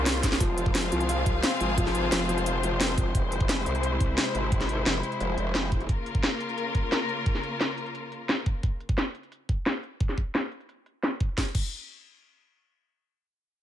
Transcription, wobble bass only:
0.00 0.39 C2 loud
0.41 0.91 F1 medium
0.92 1.42 C2 loud
1.60 2.11 G#1 medium
2.12 3.13 F1 medium
3.15 3.65 F1 medium
3.66 4.16 C2 loud
4.35 4.85 G#1 medium
4.86 5.02 F1 medium
5.21 5.36 F1 loud
5.38 5.88 F1 loud

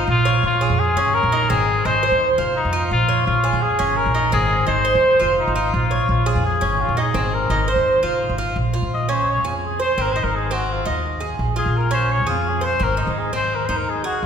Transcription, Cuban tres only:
0.00 0.24 F4 medium
0.25 0.60 C#5 medium
0.61 0.96 G#4 medium
0.97 1.31 C#4 medium
1.32 1.49 D#4 medium
1.50 1.84 C4 medium
1.85 2.02 D#4 medium
2.03 2.37 C5 medium
2.38 2.71 F4 medium
2.73 3.07 F4 medium
3.09 3.43 C#5 medium
3.44 3.78 G#4 medium
3.79 4.13 C#4 medium
4.14 4.32 D#4 medium
4.32 4.67 C4 medium
4.67 4.84 D#4 medium
4.85 5.19 C5 medium
5.20 5.54 F4 medium
5.56 5.90 F4 medium
5.91 6.25 C#5 medium
6.26 6.61 G#4 medium
6.61 6.96 C#4 medium
6.97 7.14 D#4 medium
7.14 7.49 C4 medium
7.50 7.67 D#4 medium
7.68 8.02 C5 medium
8.03 8.37 F4 medium
8.38 8.56 F4 medium
8.74 9.08 F4 medium
9.09 9.43 C#4 medium
9.45 9.79 G#4 medium
9.80 9.97 C5 medium
9.98 10.15 C4 medium
10.16 10.50 D#4 medium
10.51 10.85 C4 medium
10.85 11.20 D#4 medium
11.20 11.55 G#4 medium
11.56 11.91 F4 medium
11.91 12.26 C#4 medium
12.27 12.61 G#4 medium
12.61 12.79 C5 medium
12.80 12.97 C4 medium
12.97 13.32 D#4 medium
13.33 13.68 C4 medium
13.69 14.03 D#4 medium
14.04 14.26 G#4 medium

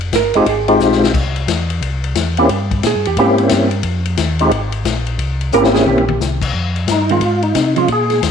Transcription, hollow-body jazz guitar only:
0.16 0.36 A#4 medium
0.37 0.48 G#4 medium
0.49 0.80 G#4 medium
2.87 3.06 G#4 medium
3.07 3.18 G4 medium
3.20 3.51 G4 medium
5.54 5.74 A#4 loud
5.74 5.87 G#4 loud
5.88 6.19 G4 medium
7.11 7.21 D#3 medium
7.11 7.21 G#3 medium
7.11 7.21 C4 medium
7.76 7.88 F3 medium
7.76 7.88 G#3 medium
7.76 7.88 C#4 medium

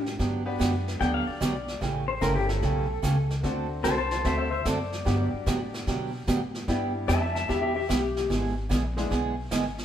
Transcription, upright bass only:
0.00 0.18 A2 medium
0.20 0.59 G2 medium
0.60 1.00 F#2 medium
1.01 1.26 D2 medium
1.28 muted upright bass stroke soft
1.41 1.81 B1 medium
1.82 2.21 A1 medium
2.22 2.62 G1 loud
2.63 3.02 B1 medium
3.03 3.43 C#2 medium
3.44 3.83 D2 medium
3.84 4.24 C2 medium
4.25 4.64 D2 medium
4.65 5.05 F#2 medium
5.06 5.31 G2 medium
5.34 muted upright bass stroke soft
5.47 5.86 A2 medium
5.87 6.27 B2 medium
6.28 6.67 A2 medium
6.68 7.07 G2 medium
7.09 7.48 F2 loud
7.50 7.89 E2 medium
7.90 8.29 B1 medium
8.30 8.69 G#1 medium
8.71 9.10 A#1 loud
9.11 9.50 B1 medium
9.52 9.84 G#1 medium

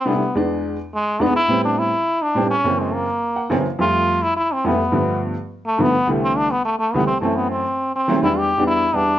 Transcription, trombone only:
0.07 0.36 B3 medium
0.94 1.24 G#3 medium
1.22 1.36 B3 medium
1.36 1.63 E4 loud
1.65 1.80 D4 medium
1.79 2.24 E4 loud
2.22 2.50 D4 medium
2.51 2.81 C#4 medium
2.80 2.96 G#3 medium
2.94 3.51 A#3 medium
3.81 4.24 F4 loud
4.23 4.36 E4 medium
4.36 4.54 E4 medium
4.52 4.68 C4 medium
4.66 5.23 B3 medium
5.66 5.83 A3 medium
5.82 6.09 B3 medium
6.23 6.39 C4 medium
6.37 6.52 D4 medium
6.51 6.64 B3 medium
6.65 6.79 A3 medium
6.79 6.95 A3 medium
6.94 7.06 B3 medium
7.07 7.20 C4 medium
7.21 7.38 A3 medium
7.36 7.51 B3 medium
7.51 7.91 C4 medium
7.96 8.22 C4 medium
8.23 8.40 E4 medium
8.38 8.66 G4 medium
8.67 8.97 E4 medium
8.95 9.18 D4 medium

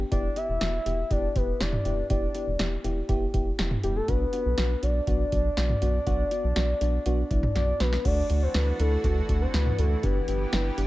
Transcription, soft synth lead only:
0.12 0.38 D5 loud
0.37 1.12 E5 loud
1.11 1.37 D5 loud
1.36 1.60 B4 medium
1.60 2.07 D5 loud
2.10 2.80 D5 medium
3.84 3.95 G4 medium
3.96 4.07 A4 medium
4.08 4.84 B4 loud
4.83 7.55 D5 loud
7.56 7.82 D5 loud
7.80 8.07 B4 loud
8.05 8.44 D5 loud
8.42 8.54 C5 medium
8.55 8.81 B4 loud
8.80 9.04 A4 medium
9.04 9.43 A4 medium
9.41 9.55 C5 medium
9.54 9.80 B4 medium
9.79 10.05 A4 medium
10.03 10.86 B4 medium

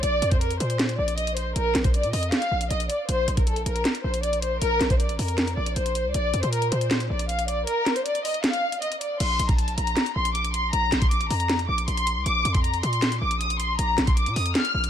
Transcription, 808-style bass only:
0.03 0.21 A#1 loud
0.22 0.59 F2 loud
0.60 0.97 A#2 loud
0.99 1.54 A#1 loud
1.56 1.74 A#1 loud
1.75 2.05 A#1 loud
2.04 2.13 A#2 loud
2.13 2.32 F2 loud
2.51 2.70 A#1 loud
2.71 2.89 A#1 loud
3.09 3.27 A#1 loud
3.28 3.64 A#1 loud
3.66 3.84 A#1 loud
4.04 4.59 A#1 loud
4.62 4.80 A#1 loud
4.81 5.11 A#1 loud
5.09 5.18 A1 loud
5.19 5.56 F2 loud
5.57 5.75 A#1 loud
5.76 6.06 A#1 loud
6.05 6.14 C2 loud
6.15 6.33 A#1 loud
6.34 6.43 F2 loud
6.43 6.71 A#2 loud
6.72 7.09 A#2 loud
7.10 7.65 A#1 loud
9.20 9.39 A#1 loud
9.39 9.76 A#1 loud
9.78 9.96 A#1 loud
10.16 10.71 A#1 loud
10.73 10.91 A#1 loud
10.92 11.22 A#1 loud
11.21 11.30 A1 loud
11.30 11.67 F2 loud
11.69 11.87 A#1 loud
11.88 12.18 A#1 loud
12.16 12.25 C2 loud
12.26 12.44 A#1 loud
12.45 12.82 F2 loud
12.83 13.20 A#2 loud
13.21 13.76 A#1 loud
13.79 13.97 A#1 loud
13.98 14.28 A#1 loud
14.27 14.36 A#2 loud
14.36 14.54 F2 loud
14.74 14.89 A#1 loud

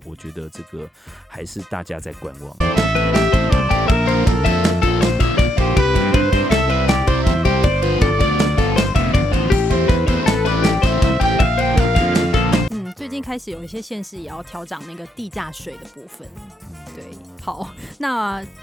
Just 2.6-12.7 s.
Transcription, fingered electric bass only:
2.76 3.27 A1 medium
3.33 3.50 A1 medium
3.52 3.69 C2 loud
3.71 3.88 A1 medium
3.89 4.23 A#1 loud
4.27 4.46 A#1 loud
4.46 4.79 F2 loud
4.83 5.16 A#1 medium
5.20 5.29 A#1 medium
5.39 5.47 A#1 loud
5.58 5.74 A#1 medium
5.77 5.93 C2 loud
5.95 6.12 G2 medium
6.14 6.31 G2 loud
6.33 6.41 G2 loud
6.50 7.01 C2 medium
7.08 7.24 C2 medium
7.26 7.43 E2 loud
7.45 7.62 C2 medium
7.64 7.97 G1 loud
8.01 8.22 G1 loud
8.20 8.54 D2 medium
8.58 8.91 G1 medium
8.95 9.12 F1 medium
9.14 9.31 G1 medium
9.33 9.50 A1 medium
9.52 9.68 A1 loud
9.71 9.87 E2 medium
9.89 10.06 E2 loud
10.08 10.17 E2 medium
10.26 10.77 A1 medium
10.83 11.00 A1 medium
11.02 11.19 C2 loud
11.21 11.38 A1 medium
11.40 11.73 A#1 loud
11.77 11.98 A#1 loud
11.96 12.30 F2 loud
12.34 12.68 A#1 medium

